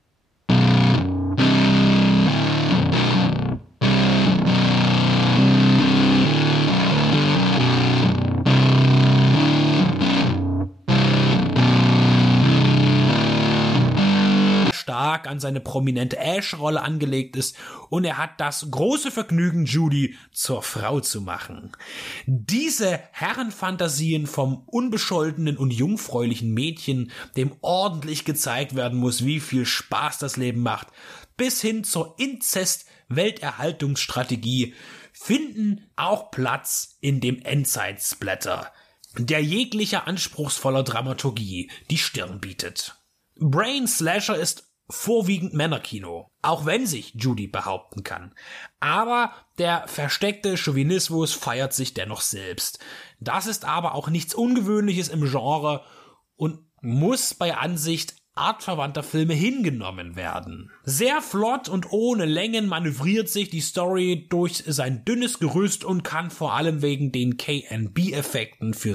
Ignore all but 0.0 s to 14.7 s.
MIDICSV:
0, 0, Header, 1, 2, 480
1, 0, Start_track
1, 0, Key_signature, 2, "minor"
1, 0, Tempo, 884956
1, 266, Time_signature, 4, 2, 24, 8
1, 7978, End_track
2, 0, Start_track
2, 0, Title_t, "Distorted electric guitar"
2, 0, Program_c, 0, 30
2, 268, Note_on_c, 0, 35, 88
2, 270, Note_on_c, 0, 42, 100
2, 273, Note_on_c, 0, 47, 109
2, 500, Note_off_c, 0, 35, 0
2, 502, Note_off_c, 0, 42, 0
2, 503, Note_off_c, 0, 47, 0
2, 510, Note_on_c, 0, 35, 66
2, 511, Note_on_c, 0, 42, 77
2, 701, Note_off_c, 0, 35, 0
2, 702, Note_off_c, 0, 42, 0
2, 749, Note_on_c, 0, 36, 96
2, 753, Note_on_c, 0, 43, 103
2, 754, Note_on_c, 0, 48, 121
2, 1222, Note_off_c, 0, 36, 0
2, 1224, Note_off_c, 0, 43, 0
2, 1225, Note_off_c, 0, 48, 0
2, 1232, Note_on_c, 0, 38, 76
2, 1233, Note_on_c, 0, 45, 90
2, 1236, Note_on_c, 0, 50, 93
2, 1464, Note_off_c, 0, 38, 0
2, 1464, Note_off_c, 0, 45, 0
2, 1466, Note_off_c, 0, 50, 0
2, 1471, Note_on_c, 0, 35, 60
2, 1472, Note_on_c, 0, 42, 80
2, 1579, Note_off_c, 0, 35, 0
2, 1583, Note_off_c, 0, 42, 0
2, 1585, Note_on_c, 0, 35, 100
2, 1590, Note_on_c, 0, 42, 100
2, 1701, Note_off_c, 0, 35, 0
2, 1703, Note_off_c, 0, 42, 0
2, 1706, Note_on_c, 0, 35, 63
2, 1709, Note_on_c, 0, 42, 63
2, 1901, Note_off_c, 0, 35, 0
2, 1902, Note_off_c, 0, 42, 0
2, 2070, Note_on_c, 0, 36, 83
2, 2075, Note_on_c, 0, 43, 91
2, 2076, Note_on_c, 0, 48, 89
2, 2304, Note_off_c, 0, 36, 0
2, 2306, Note_off_c, 0, 43, 0
2, 2307, Note_off_c, 0, 48, 0
2, 2311, Note_on_c, 0, 35, 75
2, 2314, Note_on_c, 0, 42, 78
2, 2418, Note_off_c, 0, 35, 0
2, 2421, Note_off_c, 0, 42, 0
2, 2425, Note_on_c, 0, 35, 88
2, 2428, Note_on_c, 0, 42, 99
2, 2430, Note_on_c, 0, 47, 99
2, 2902, Note_off_c, 0, 35, 0
2, 2903, Note_off_c, 0, 42, 0
2, 2904, Note_off_c, 0, 47, 0
2, 2913, Note_on_c, 0, 36, 105
2, 2915, Note_on_c, 0, 43, 113
2, 2917, Note_on_c, 0, 48, 106
2, 3138, Note_off_c, 0, 36, 0
2, 3142, Note_off_c, 0, 43, 0
2, 3143, Note_off_c, 0, 48, 0
2, 3145, Note_on_c, 0, 36, 92
2, 3148, Note_on_c, 0, 43, 86
2, 3150, Note_on_c, 0, 48, 112
2, 3381, Note_off_c, 0, 36, 0
2, 3383, Note_off_c, 0, 43, 0
2, 3384, Note_off_c, 0, 48, 0
2, 3387, Note_on_c, 0, 38, 94
2, 3390, Note_on_c, 0, 45, 97
2, 3391, Note_on_c, 0, 50, 97
2, 3621, Note_off_c, 0, 38, 0
2, 3623, Note_on_c, 0, 35, 84
2, 3624, Note_off_c, 0, 45, 0
2, 3624, Note_off_c, 0, 50, 0
2, 3629, Note_on_c, 0, 42, 110
2, 3741, Note_off_c, 0, 35, 0
2, 3743, Note_off_c, 0, 42, 0
2, 3750, Note_on_c, 0, 38, 84
2, 3754, Note_on_c, 0, 45, 100
2, 3863, Note_off_c, 0, 38, 0
2, 3865, Note_on_c, 0, 43, 79
2, 3866, Note_off_c, 0, 45, 0
2, 3869, Note_on_c, 0, 50, 97
2, 3981, Note_off_c, 0, 43, 0
2, 3983, Note_off_c, 0, 50, 0
2, 3990, Note_on_c, 0, 35, 88
2, 3993, Note_on_c, 0, 42, 92
2, 4100, Note_off_c, 0, 35, 0
2, 4102, Note_off_c, 0, 42, 0
2, 4107, Note_on_c, 0, 35, 101
2, 4108, Note_on_c, 0, 42, 103
2, 4111, Note_on_c, 0, 47, 117
2, 4342, Note_off_c, 0, 35, 0
2, 4343, Note_off_c, 0, 42, 0
2, 4344, Note_off_c, 0, 47, 0
2, 4353, Note_on_c, 0, 35, 65
2, 4355, Note_on_c, 0, 42, 74
2, 4544, Note_off_c, 0, 35, 0
2, 4545, Note_off_c, 0, 42, 0
2, 4588, Note_on_c, 0, 36, 104
2, 4591, Note_on_c, 0, 43, 101
2, 4591, Note_on_c, 0, 48, 111
2, 5062, Note_off_c, 0, 36, 0
2, 5063, Note_off_c, 0, 43, 0
2, 5063, Note_off_c, 0, 48, 0
2, 5067, Note_on_c, 0, 38, 98
2, 5068, Note_on_c, 0, 45, 105
2, 5073, Note_on_c, 0, 50, 111
2, 5301, Note_off_c, 0, 38, 0
2, 5302, Note_off_c, 0, 45, 0
2, 5304, Note_off_c, 0, 50, 0
2, 5312, Note_on_c, 0, 35, 61
2, 5315, Note_on_c, 0, 42, 68
2, 5421, Note_off_c, 0, 35, 0
2, 5422, Note_off_c, 0, 42, 0
2, 5427, Note_on_c, 0, 35, 87
2, 5428, Note_on_c, 0, 42, 104
2, 5539, Note_off_c, 0, 35, 0
2, 5540, Note_off_c, 0, 42, 0
2, 5545, Note_on_c, 0, 35, 67
2, 5546, Note_on_c, 0, 42, 81
2, 5739, Note_off_c, 0, 35, 0
2, 5739, Note_off_c, 0, 42, 0
2, 5906, Note_on_c, 0, 36, 86
2, 5912, Note_on_c, 0, 43, 92
2, 5915, Note_on_c, 0, 48, 100
2, 6139, Note_off_c, 0, 36, 0
2, 6142, Note_off_c, 0, 43, 0
2, 6144, Note_off_c, 0, 48, 0
2, 6145, Note_on_c, 0, 35, 72
2, 6148, Note_on_c, 0, 42, 74
2, 6263, Note_off_c, 0, 35, 0
2, 6265, Note_off_c, 0, 42, 0
2, 6269, Note_on_c, 0, 35, 89
2, 6271, Note_on_c, 0, 42, 92
2, 6274, Note_on_c, 0, 47, 99
2, 6740, Note_off_c, 0, 35, 0
2, 6740, Note_off_c, 0, 42, 0
2, 6742, Note_off_c, 0, 47, 0
2, 6742, Note_on_c, 0, 36, 99
2, 6743, Note_on_c, 0, 43, 107
2, 6746, Note_on_c, 0, 48, 124
2, 7095, Note_off_c, 0, 36, 0
2, 7096, Note_off_c, 0, 43, 0
2, 7097, Note_off_c, 0, 48, 0
2, 7098, Note_on_c, 0, 38, 85
2, 7101, Note_on_c, 0, 50, 87
2, 7102, Note_on_c, 0, 45, 85
2, 7453, Note_off_c, 0, 38, 0
2, 7454, Note_off_c, 0, 50, 0
2, 7455, Note_off_c, 0, 45, 0
2, 7459, Note_on_c, 0, 35, 65
2, 7463, Note_on_c, 0, 42, 70
2, 7575, Note_off_c, 0, 35, 0
2, 7576, Note_off_c, 0, 42, 0
2, 7577, Note_on_c, 0, 43, 98
2, 7578, Note_on_c, 0, 50, 104
2, 7582, Note_on_c, 0, 55, 89
2, 7932, Note_off_c, 0, 43, 0
2, 7932, Note_off_c, 0, 50, 0
2, 7934, Note_off_c, 0, 55, 0
2, 7941, Note_on_c, 0, 35, 110
2, 7942, Note_on_c, 0, 42, 109
2, 7946, Note_on_c, 0, 47, 101
2, 7978, Note_off_c, 0, 35, 0
2, 7978, Note_off_c, 0, 42, 0
2, 7978, Note_off_c, 0, 47, 0
2, 7978, End_track
0, 0, End_of_file